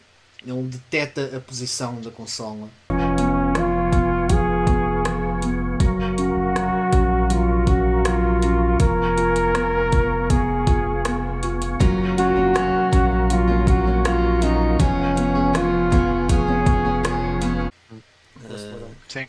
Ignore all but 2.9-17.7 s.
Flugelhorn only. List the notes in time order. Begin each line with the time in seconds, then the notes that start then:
Already playing: C#4
3.58 F4
4.33 G#4
6.21 F#4
7.32 F4
7.69 F#4
8.06 F4
8.81 A#4
10.30 G#4
12.18 F#4
13.31 F4
13.69 F#4
14.05 F4
14.43 D#4
14.80 C#4
15.56 F4
16.31 G#4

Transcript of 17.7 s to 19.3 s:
Uh, Sim.